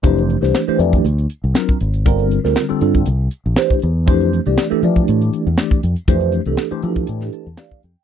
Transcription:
<<
  \new Staff \with { instrumentName = "Tine electric piano" } { \time 4/4 \key f \major \tempo 4 = 120 << { r1 | r1 | r1 | r2 r8 a''8 f''8 g''8 | } \\ { <e a d' g' c''>8. <e a d' g' c''>8 <e a d' g' c''>16 <e a d' g' d''>8 r4 <fis c' d' eis' ais'>8 eis'16 r16 | <d g c' f' bes'>8. <d g c' f' bes'>8 <d g c' f' a'>16 <d g c' f' a'>8 r4 <e a d' g' c''>8 <g' c''>16 r16 | <e a d' g' c''>8. <e a d' g' d''>8 <e a d' g' a'>16 <e a d' g' d''>4~ <e a d' g' d''>16 r16 <e a d' g' d''>8 d''16 r16 | <e a d' g' c''>8. <e a d' g' a'>8 <e a d' g' c''>16 <e a d' g' a'>4~ <e a d' g' a'>16 r16 <e a d' g' d''>8 <g' a'>16 r16 | } >> }
  \new Staff \with { instrumentName = "Fingered electric bass" } { \clef bass \time 4/4 \key f \major f,,8. c,16 r8 f,8 d,8 r16 c,16 r8 aes,,8 | g,,8. d,16 r8 g,8 c,8 r16 bes,,16 r8 e,8 | f,8. c,16 r8 f8 a,8 r16 e,16 r8 f,16 r16 | f,8. c,16 r8 f8 a,8 r16 e,16 r8 f,16 r16 | }
  \new DrumStaff \with { instrumentName = "Drums" } \drummode { \time 4/4 <hh bd>16 hh16 hh16 <hh sn>16 <hh sn>16 hh16 hh16 <hh bd>16 hh16 hh16 hh8 <hh sn>16 <hh bd>16 hh16 hh16 | <hh bd>16 hh16 hh16 <hh sn>16 <hh sn>16 hh16 hh16 <hh bd>16 hh8 hh8 <hh sn>16 bd16 hh8 | <hh bd>16 hh16 hh16 hh16 <hh sn>16 hh16 hh16 <hh bd>16 hh16 hh16 hh8 <hh sn>16 <hh bd>16 hh16 hh16 | <hh bd>16 hh16 hh16 hh16 <hh sn>16 hh16 hh16 <hh bd>16 hh16 sn16 hh8 <hh sn>16 bd16 hh8 | }
>>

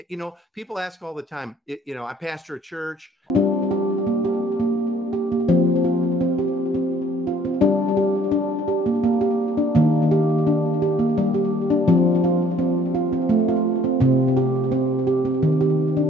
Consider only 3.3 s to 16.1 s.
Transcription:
<<
  \new Staff \with { instrumentName = "Handpan" } { \time 3/4 \key g \minor \tempo 4 = 84 d'8 g'8 bes16 g'8 bes8 r16 g'16 bes16 | c'8 f'8 c'16 g'8 c'8 r16 f'16 c'16 | d'8 g'8 d'8 g'16 bes8 g'8 d'16 | bes8 g'8 d'8 g'16 bes8 g'8 d'16 |
c'8 f'8 c'8 f'16 c'8 f'8 c'16 | c'8 g'8 c'8 g'16 c'8 g'8 d'16 | }
  \new Staff \with { instrumentName = "Handpan" } { \clef bass \time 3/4 \key g \minor g8 r2 r8 | f8 r2 r8 | g2 bes4 | ees2 g4 |
f2 a4 | c2 ees4 | }
>>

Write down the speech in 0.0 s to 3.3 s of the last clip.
You know, people ask all the time, you know, I pastor a church